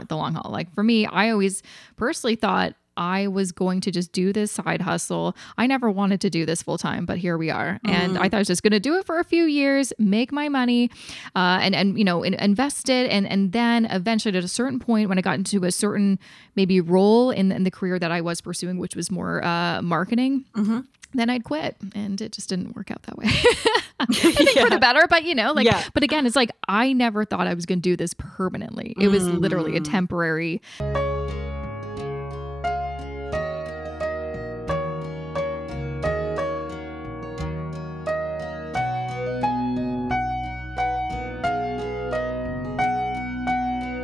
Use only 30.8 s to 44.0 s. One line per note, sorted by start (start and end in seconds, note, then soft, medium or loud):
30.80 31.59 C#2 medium
30.80 31.96 C#3 medium
30.80 31.27 G#3 medium
30.80 30.94 C#4 medium
30.80 32.29 F4 medium
30.80 30.94 G#4 medium
30.80 33.32 G#4 medium
30.80 30.95 D#5 medium
30.94 32.98 C#4 medium
30.94 31.28 G#4 medium
30.94 32.61 C#5 medium
31.28 32.63 G#3 medium
31.28 31.47 A#4 medium
31.63 31.94 G#1 medium
31.83 32.28 G#4 medium
31.96 33.28 C#2 medium
31.96 33.32 C#3 medium
32.31 33.40 F4 soft
32.64 33.40 G#3 medium
32.64 33.28 F5 medium
32.99 33.65 C#4 medium
33.32 34.30 D#2 loud
33.32 34.68 D#3 medium
33.32 36.03 F#4 medium
33.32 33.65 C#5 medium
33.32 33.99 D#5 medium
33.66 35.67 A#3 medium
33.85 34.17 D#5 medium
34.00 35.35 F#3 medium
34.00 34.70 D#5 medium
34.34 34.65 A#1 medium
34.34 34.52 D#5 medium
34.67 35.65 D#2 medium
34.67 36.02 D#3 medium
34.67 35.34 C#5 medium
35.01 37.71 C#4 soft
35.35 36.69 F#3 medium
35.35 36.05 C#5 medium
35.35 35.53 C#5 medium
35.68 36.01 C#2 medium
35.68 36.35 A#3 medium
35.68 35.87 A#4 medium
36.03 37.01 D#2 loud
36.03 37.37 D#3 medium
36.03 38.75 F#4 medium
36.03 36.37 G#4 medium
36.03 36.38 D#5 medium
36.36 38.38 A#3 medium
36.36 36.69 A#4 medium
36.36 38.12 C#5 medium
36.69 38.06 F#3 medium
36.69 36.88 A#4 medium
37.05 37.36 A#1 medium
37.22 37.69 C#5 medium
37.38 38.70 D#2 medium
37.38 38.74 D#3 medium
37.73 38.81 C#4 medium
38.06 39.41 F#3 medium
38.06 38.76 D#5 medium
38.39 38.81 A#3 medium
38.74 39.72 B1 medium
38.74 40.09 B2 medium
38.74 41.44 F#4 medium
38.74 39.06 C#5 medium
38.74 39.38 F#5 medium
39.08 41.09 B3 medium
39.26 39.58 D#5 medium
39.41 40.76 F#3 medium
39.41 40.12 G#5 medium
39.76 40.07 F#1 medium
39.76 39.93 D#5 medium
40.09 41.07 B1 medium
40.09 40.77 F#5 medium
40.43 43.13 D#4 soft
40.77 42.12 F#3 medium
40.77 40.94 B4 medium
40.77 41.41 F#5 medium
41.09 41.42 A#1 medium
41.09 41.78 B3 medium
41.09 41.28 A#4 medium
41.44 42.42 B1 medium
41.44 42.80 B2 medium
41.44 44.03 F#4 medium
41.44 41.76 G#4 medium
41.44 42.13 F5 medium
41.78 43.80 B3 medium
41.78 42.10 G#4 medium
42.11 43.46 F#3 medium
42.11 42.29 A#4 medium
42.11 42.82 D#5 medium
42.45 42.76 F#1 medium
42.65 43.10 G#4 medium
42.79 44.03 B1 medium
42.79 44.03 B2 medium
42.79 43.43 F#5 loud
43.15 44.03 D#4 medium
43.47 44.03 F#3 medium
43.47 44.03 F#5 medium
43.81 44.03 B3 medium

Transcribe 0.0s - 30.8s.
the long haul. Like for me, I always personally thought I was going to just do this side hustle. I never wanted to do this full time, but here we are. Mm. And I thought I was just going to do it for a few years, make my money, uh, and and you know in, invest it, and and then eventually at a certain point when I got into a certain maybe role in, in the career that I was pursuing, which was more uh, marketing. Mm-hmm then I'd quit. And it just didn't work out that way. I think yeah. for the better, but you know, like, yeah. but again, it's like I never thought I was going to do this permanently. It was mm. literally a mm. temporary,